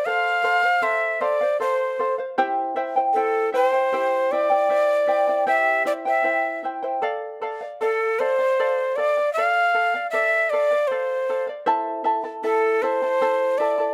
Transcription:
0.05 0.42 A4 medium
0.05 0.43 C5 medium
0.05 0.85 F5 medium
0.05 0.43 F5 medium
0.44 0.63 A4 soft
0.44 0.63 C5 medium
0.44 0.62 F5 medium
0.63 0.81 C5 soft
0.63 0.82 F5 medium
0.82 1.19 A4 medium
0.82 1.20 C5 medium
0.82 1.23 E5 medium
1.21 1.40 A4 medium
1.21 1.40 C5 medium
1.21 1.60 D5 medium
1.21 1.40 F5 medium
1.41 1.59 C5 soft
1.41 1.60 F5 soft
1.60 1.98 A4 medium
1.60 1.98 C5 medium
1.60 2.15 C5 medium
1.60 1.99 F5 soft
2.00 2.18 A4 soft
2.00 2.18 C5 medium
2.00 2.17 F5 medium
2.18 2.37 C5 soft
2.18 2.37 F5 soft
2.38 2.75 E4 medium
2.38 2.76 G4 medium
2.38 2.75 C5 medium
2.38 2.75 E5 medium
2.38 2.76 G5 medium
2.76 2.95 E4 medium
2.76 2.96 C5 medium
2.76 2.95 E5 medium
2.76 2.95 G5 medium
2.96 3.15 E4 soft
2.96 3.15 C5 soft
2.96 3.15 G5 soft
3.13 3.52 E4 medium
3.13 3.50 A4 medium
3.13 3.53 C5 medium
3.13 3.51 E5 soft
3.13 3.53 G5 medium
3.53 3.73 E4 medium
3.53 3.65 B4 medium
3.53 3.73 C5 medium
3.53 3.72 E5 medium
3.53 3.71 G5 medium
3.65 4.33 C5 medium
3.73 3.92 E4 soft
3.73 3.93 C5 soft
3.73 3.92 G5 soft
3.93 4.31 E4 medium
3.93 4.31 G4 medium
3.93 4.32 C5 medium
3.93 4.31 E5 medium
3.93 4.32 G5 medium
4.32 4.50 E4 soft
4.32 4.50 C5 medium
4.32 5.47 D5 medium
4.32 4.51 E5 soft
4.32 4.49 G5 soft
4.50 4.69 E4 soft
4.50 4.69 C5 soft
4.50 4.69 G5 soft
4.70 5.06 E4 soft
4.70 5.07 C5 medium
4.70 5.06 E5 medium
4.70 5.07 G5 medium
5.07 5.27 E4 soft
5.07 5.28 C5 medium
5.07 5.27 E5 soft
5.07 5.26 G5 medium
5.28 5.46 E4 soft
5.28 5.46 C5 soft
5.28 5.46 G5 soft
5.47 5.84 E4 medium
5.47 5.86 G4 medium
5.47 5.84 C5 medium
5.47 5.84 E5 medium
5.47 5.83 E5 medium
5.47 5.86 G5 medium
5.85 6.05 E4 medium
5.85 6.05 C5 medium
5.85 5.93 D5 medium
5.85 6.05 E5 medium
5.85 6.04 G5 medium
6.05 6.23 E4 soft
6.05 6.23 C5 soft
6.05 6.61 E5 medium
6.05 6.24 G5 soft
6.24 6.63 E4 medium
6.24 6.63 C5 soft
6.24 6.62 E5 soft
6.24 6.63 G5 soft
6.63 6.83 E4 soft
6.63 6.82 C5 medium
6.63 6.83 E5 soft
6.63 6.81 G5 soft
6.83 7.01 E4 soft
6.83 7.02 C5 soft
6.83 7.02 G5 soft
7.02 7.40 A4 medium
7.02 7.41 D5 medium
7.02 7.41 F5 medium
7.42 7.60 A4 medium
7.42 7.61 D5 medium
7.42 7.60 F5 medium
7.61 7.81 D5 soft
7.61 7.80 F5 soft
7.81 8.19 A4 medium
7.81 8.21 A4 medium
7.81 8.19 D5 medium
7.81 8.20 F5 medium
8.19 8.38 A4 medium
8.19 8.97 C5 medium
8.19 8.38 D5 medium
8.19 8.38 F5 medium
8.39 8.58 D5 soft
8.39 8.58 F5 soft
8.59 8.96 A4 medium
8.59 8.97 D5 medium
8.59 8.97 F5 medium
8.96 9.16 A4 soft
8.96 9.33 D5 medium
8.96 9.16 D5 medium
8.96 9.16 F5 soft
9.17 9.36 D5 soft
9.17 9.35 F5 soft
9.33 10.07 F5 medium
9.37 9.73 A4 medium
9.37 9.74 D5 medium
9.37 9.75 F5 medium
9.74 9.93 A4 soft
9.74 9.94 D5 soft
9.74 9.93 F5 soft
9.94 10.13 D5 soft
9.94 10.13 F5 soft
10.11 10.51 A4 medium
10.11 10.52 D5 medium
10.11 10.51 E5 medium
10.50 10.71 A4 medium
10.50 10.89 D5 medium
10.50 10.71 D5 medium
10.54 10.70 F5 medium
10.71 10.90 D5 soft
10.71 10.90 F5 soft
10.88 11.28 A4 soft
10.88 11.46 C5 medium
10.88 11.29 D5 medium
10.92 11.29 F5 medium
11.29 11.48 A4 soft
11.29 11.48 D5 soft
11.29 11.46 F5 soft
11.47 11.67 D5 soft
11.47 11.66 F5 soft
11.66 12.03 E4 medium
11.66 12.04 A4 medium
11.66 12.05 C5 medium
11.66 12.03 E5 medium
11.66 12.04 A5 medium
12.04 12.24 E4 medium
12.04 12.23 A4 medium
12.04 12.24 E5 medium
12.04 12.23 A5 medium
12.24 12.42 E4 soft
12.24 12.43 A4 soft
12.24 12.43 A5 medium
12.43 12.82 E4 medium
12.43 12.84 A4 medium
12.43 12.82 A4 medium
12.43 12.81 E5 soft
12.43 12.83 A5 medium
12.82 13.02 E4 medium
12.82 13.02 A4 medium
12.82 13.59 C5 medium
12.82 13.02 E5 medium
12.82 13.01 A5 medium
13.02 13.21 E4 soft
13.02 13.21 A4 soft
13.02 13.21 A5 soft
13.21 13.59 E4 medium
13.21 13.59 A4 medium
13.21 13.60 C5 medium
13.21 13.59 E5 medium
13.21 13.60 A5 medium
13.58 13.78 E4 soft
13.58 13.78 A4 medium
13.58 13.93 D5 medium
13.58 13.79 E5 medium
13.58 13.77 A5 soft
13.78 13.93 E4 soft
13.78 13.93 A4 soft
13.78 13.93 A5 soft

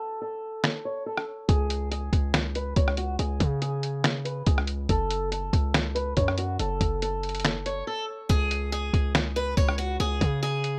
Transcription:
0.00 0.19 A4 loud
0.22 0.61 A4 medium
0.64 finger snap medium
0.64 snare loud
0.85 1.02 C#5 medium
1.06 1.24 A4 medium
1.18 cross-stick loud
1.48 2.10 C#2 loud
1.48 1.89 G#4 loud
1.48 kick loud
1.48 closed hi-hat medium
1.70 closed hi-hat medium
1.91 2.31 G#4 medium
1.91 closed hi-hat medium
2.13 2.74 C#2 loud
2.13 kick loud
2.13 closed hi-hat medium
2.34 finger snap medium
2.34 cross-stick medium
2.34 snare loud
2.34 closed hi-hat medium
2.55 2.73 B4 medium
2.55 closed hi-hat medium
2.76 3.17 C#2 loud
2.76 2.94 C#5 medium
2.76 kick loud
2.76 closed hi-hat medium
2.88 cross-stick loud
2.97 3.15 F#4 medium
2.97 closed hi-hat medium
3.19 3.40 C#2 loud
3.19 3.59 G#4 medium
3.19 closed hi-hat medium
3.40 4.43 C#3 loud
3.40 kick loud
3.40 closed hi-hat medium
3.62 4.02 G#4 medium
3.62 closed hi-hat medium
3.83 closed hi-hat medium
4.04 finger snap medium
4.04 cross-stick medium
4.04 snare loud
4.04 closed hi-hat medium
4.25 4.42 B4 medium
4.25 closed hi-hat medium
4.46 4.88 C#2 loud
4.46 4.64 G#4 medium
4.46 kick loud
4.46 closed hi-hat medium
4.58 cross-stick loud
4.67 closed hi-hat medium
4.89 5.51 F#1 loud
4.89 5.30 A4 loud
4.89 kick loud
4.89 closed hi-hat medium
5.11 closed hi-hat medium
5.32 5.72 A4 medium
5.32 closed hi-hat medium
5.53 6.14 C#2 loud
5.53 kick loud
5.53 closed hi-hat medium
5.74 finger snap medium
5.74 cross-stick medium
5.74 snare loud
5.74 closed hi-hat medium
5.95 6.13 B4 medium
5.95 closed hi-hat medium
6.17 6.58 F#2 loud
6.17 6.34 C#5 medium
6.17 kick loud
6.17 closed hi-hat medium
6.28 cross-stick loud
6.38 6.55 F#4 medium
6.38 closed hi-hat medium
6.59 6.80 F#1 loud
6.59 6.99 A4 medium
6.59 closed hi-hat medium
6.81 7.83 F#1 loud
6.81 kick loud
6.81 closed hi-hat medium
7.02 7.42 A4 medium
7.02 closed hi-hat medium
7.23 closed hi-hat soft
7.29 closed hi-hat medium
7.35 closed hi-hat medium
7.40 closed hi-hat medium
7.45 finger snap medium
7.45 snare loud
7.45 closed hi-hat medium
7.66 7.83 C#5 medium
7.66 closed hi-hat medium
7.87 8.04 A4 medium
8.29 8.91 C#2 loud
8.29 8.69 G#4 loud
8.29 kick loud
8.29 closed hi-hat medium
8.51 closed hi-hat medium
8.72 9.12 G#4 medium
8.72 closed hi-hat medium
8.94 9.55 C#2 loud
8.94 kick loud
8.94 closed hi-hat medium
9.15 finger snap medium
9.15 cross-stick medium
9.15 snare loud
9.15 closed hi-hat medium
9.36 9.53 B4 medium
9.36 closed hi-hat medium
9.57 9.98 C#2 loud
9.57 9.75 C#5 medium
9.57 kick loud
9.57 closed hi-hat medium
9.69 cross-stick loud
9.78 9.96 F#4 medium
9.78 closed hi-hat medium
10.00 10.20 C#2 loud
10.00 10.40 G#4 loud
10.00 closed hi-hat medium
10.21 10.79 C#3 loud
10.21 kick loud
10.21 closed hi-hat medium
10.43 10.79 G#4 medium
10.43 closed hi-hat medium
10.64 closed hi-hat medium

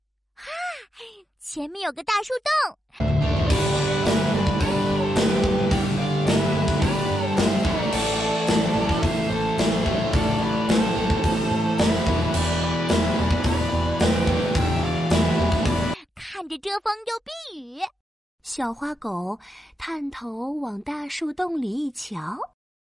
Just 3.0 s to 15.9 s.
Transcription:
3.00 3.17 D2 medium
3.00 3.19 D3 medium
3.00 3.19 A3 medium
3.00 3.46 C5 medium
3.00 3.47 E5 loud
3.08 mid tom medium
3.21 3.44 F#1 medium
3.21 3.47 D3 medium
3.21 3.48 A3 medium
3.21 3.48 D4 loud
3.21 floor tom medium
3.37 floor tom medium
3.47 3.87 G1 loud
3.47 4.58 G2 medium
3.47 4.59 D3 loud
3.47 3.75 B4 medium
3.47 3.75 D5 loud
3.47 kick loud
3.47 crash loud
3.51 4.60 G3 loud
3.77 4.03 B4 medium
3.77 4.04 D5 medium
4.04 4.23 G1 medium
4.04 4.31 B4 medium
4.04 4.33 E5 loud
4.04 snare loud
4.04 open hi-hat medium
4.32 4.51 G1 medium
4.32 4.60 B4 medium
4.32 4.59 D5 medium
4.47 kick medium
4.59 4.79 G1 loud
4.59 5.68 G2 medium
4.59 5.70 D3 medium
4.59 5.71 G3 medium
4.59 5.01 B4 medium
4.59 5.06 D5 loud
4.59 kick medium
4.59 open hi-hat medium
4.89 5.07 G1 medium
5.01 5.12 A4 medium
5.06 5.17 C5 loud
5.15 5.52 G1 loud
5.15 5.67 G4 medium
5.15 5.73 B4 loud
5.15 snare loud
5.15 open hi-hat medium
5.44 kick medium
5.69 6.08 G1 loud
5.69 6.79 G2 loud
5.69 6.81 D3 loud
5.69 6.81 G3 medium
5.69 5.79 D5 medium
5.69 5.79 G5 loud
5.69 kick loud
5.69 open hi-hat medium
5.98 6.25 D5 medium
5.98 6.26 F5 medium
6.26 6.45 G1 medium
6.26 6.78 B4 medium
6.26 6.83 E5 loud
6.26 snare loud
6.26 open hi-hat medium
6.54 6.73 G1 medium
6.68 kick loud
6.68 snare soft
6.80 7.01 G1 loud
6.80 7.62 G2 medium
6.80 7.62 D3 medium
6.80 7.21 B4 medium
6.80 7.27 D5 medium
6.80 kick medium
6.80 open hi-hat medium
6.84 7.64 G3 loud
7.10 7.28 G2 medium
7.21 7.32 A4 medium
7.27 7.37 C5 medium
7.36 7.56 G1 medium
7.36 7.77 C5 medium
7.36 7.82 E5 loud
7.36 snare loud
7.36 open hi-hat medium
7.63 7.84 A1 medium
7.63 8.78 A2 medium
7.63 8.76 E3 medium
7.63 kick loud
7.67 8.74 A3 loud
7.77 7.88 A#4 medium
7.82 7.94 D5 loud
7.91 8.30 A1 loud
7.91 8.17 A4 medium
7.91 8.18 D5 loud
7.91 crash loud
8.19 9.00 A4 medium
8.19 9.02 D5 medium
8.47 8.67 A1 medium
8.47 snare loud
8.47 open hi-hat medium
8.74 8.94 A1 medium
8.74 9.83 A2 medium
8.74 9.86 E3 medium
8.74 9.84 A3 medium
8.89 kick medium
8.89 snare soft
9.02 9.22 A1 loud
9.02 9.29 C5 medium
9.02 9.28 E5 medium
9.02 kick loud
9.02 open hi-hat medium
9.30 9.49 A1 medium
9.30 9.57 A4 medium
9.30 9.59 C5 loud
9.57 9.95 A1 medium
9.57 10.09 C5 medium
9.57 10.13 E5 loud
9.57 snare loud
9.57 open hi-hat medium
9.84 10.94 A2 medium
9.84 10.96 E3 loud
9.84 10.93 A3 loud
9.84 kick medium
10.13 10.51 A1 medium
10.13 10.39 A4 medium
10.13 10.39 D5 loud
10.13 kick loud
10.13 open hi-hat medium
10.42 10.67 B4 medium
10.42 10.71 D5 medium
10.68 10.87 A1 medium
10.68 11.75 A4 medium
10.68 11.84 C5 medium
10.68 snare loud
10.68 open hi-hat medium
10.94 11.15 A1 medium
10.94 12.08 E3 medium
10.94 12.04 A3 medium
10.99 12.06 A2 medium
11.10 kick loud
11.24 11.43 A1 loud
11.24 kick medium
11.24 open hi-hat medium
11.51 11.70 A2 medium
11.78 11.97 F1 medium
11.78 12.30 B4 medium
11.78 12.37 E5 medium
11.78 snare loud
11.78 open hi-hat medium
11.94 snare soft
12.05 12.25 E1 medium
12.05 13.19 E2 medium
12.05 13.16 B2 medium
12.05 13.16 E3 loud
12.05 kick loud
12.33 12.71 E1 loud
12.33 12.60 B4 medium
12.33 crash loud
12.38 12.62 D5 loud
12.61 12.87 B4 medium
12.61 12.91 D5 medium
12.88 13.08 E1 medium
12.88 13.14 B4 medium
12.88 snare loud
12.88 open hi-hat medium
12.93 13.20 E5 loud
13.16 13.36 E1 medium
13.16 14.25 E2 medium
13.16 14.26 B2 medium
13.16 14.30 E3 medium
13.16 13.43 B4 medium
13.21 13.46 D5 medium
13.31 kick medium
13.44 13.63 E1 medium
13.44 13.96 B4 medium
13.44 14.03 D5 medium
13.44 kick loud
13.44 open hi-hat medium
13.72 13.90 E1 medium
14.00 14.37 E1 loud
14.00 14.52 G4 medium
14.00 14.58 B4 medium
14.00 snare loud
14.00 open hi-hat medium
14.26 15.35 E2 loud
14.26 15.36 B2 medium
14.26 kick medium
14.30 15.37 E3 loud
14.55 14.93 E1 loud
14.55 14.82 E5 medium
14.55 14.85 G5 loud
14.55 kick loud
14.55 open hi-hat medium
14.83 15.09 D5 medium
14.83 15.11 F5 medium
15.10 15.29 E1 medium
15.10 15.62 B4 medium
15.10 15.66 E5 medium
15.10 snare loud
15.10 open hi-hat medium
15.37 15.57 E1 medium
15.37 15.94 E2 medium
15.37 15.94 B2 medium
15.37 15.94 E3 medium
15.52 kick medium
15.52 snare soft
15.65 15.84 E1 loud
15.65 15.94 B4 medium
15.65 15.94 D5 medium
15.65 kick medium
15.65 open hi-hat medium

